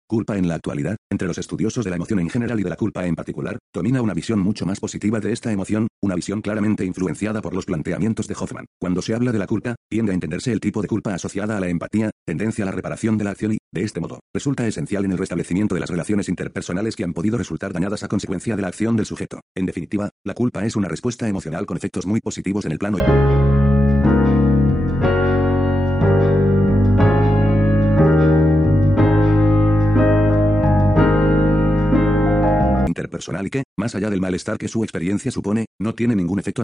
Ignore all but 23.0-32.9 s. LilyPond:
<<
  \new Staff \with { instrumentName = "Grand piano" } { \time 6/8 \key des \major \tempo 4. = 61 << { des''16 r2 r8. | r2. | r2. | r2 ees''8 aes''8 |
r2 <c'' f''>16 <ees'' aes''>16 <c'' f''>16 <bes' ees''>16 | } \\ { <aes des' f' aes'>4 r8 <ces' ees' f' bes'>4 r8 | <bes des' ges' bes'>4 r8 <des' e' g' bes'>4 r8 | <des' fes' f' aes' des''>4 r8 <des' ees' g' aes' bes'>4 r8 | <c' ees' aes' c''>4 r8 <c' ees' aes' ees''>4 r8 |
<bes c' ees' aes' bes'>4 r8 <c' ees' aes' c''>4 r8 | } >> }
  \new Staff \with { instrumentName = "Grand piano" } { \clef bass \time 6/8 \key des \major des4. des4. | r4. g,4. | aes,4. ees4. | aes,4. r4. |
aes,4. r4. | }
  \new Staff \with { instrumentName = "Fingered electric bass" } { \clef bass \time 6/8 \key des \major des,4. des,4 f,,8 | ges,,4. g,,4 g,,8 | aes,,4. ees,4 g,,8 | aes,,2~ aes,,8 g,,8 |
aes,,2~ aes,,8 c,8 | }
>>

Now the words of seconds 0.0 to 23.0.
Culpa en la actualidad, entre los estudiosos de la emoción en general y de la culpa en particular, domina una visión mucho más positiva de esta emoción, una visión claramente influenciada por los planteamientos de Hoffman. Cuando se habla de la culpa, tiende a entenderse el tipo de culpa asociada a la empatía, tendencia a la reparación de la acción y, de este modo, resulta esencial en el restablecimiento de las relaciones interpersonales que han podido resultar dañadas a consecuencia de la acción del sujeto. En definitiva, la culpa es una respuesta emocional con efectos muy positivos en el plano